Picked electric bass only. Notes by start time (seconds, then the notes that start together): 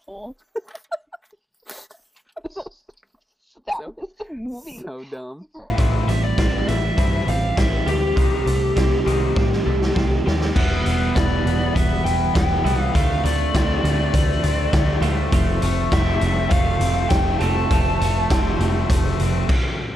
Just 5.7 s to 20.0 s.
5.78 A1
6.07 A1
6.38 A1
6.68 A1
6.98 G2
7.27 A1
7.58 A1
7.86 D2
8.17 C2
8.46 C2
8.77 C2
9.06 C2
9.37 A2
9.66 C2
9.96 C2
10.27 D#2
10.56 E1
10.86 E1
11.16 E1
11.44 E1
11.76 E1
12.05 E1
12.36 E1
12.65 C2
12.95 D2
13.24 D2
13.55 D2
13.84 D2
14.14 D2
14.43 D2
14.73 D2
15.01 D2
15.32 F1
15.62 F1
15.92 F1
16.21 F1
16.51 F1
16.80 F1
17.11 F1
17.40 F1
17.71 F1
18.00 F1
18.31 F1
18.59 F1
18.90 F1
19.20 F1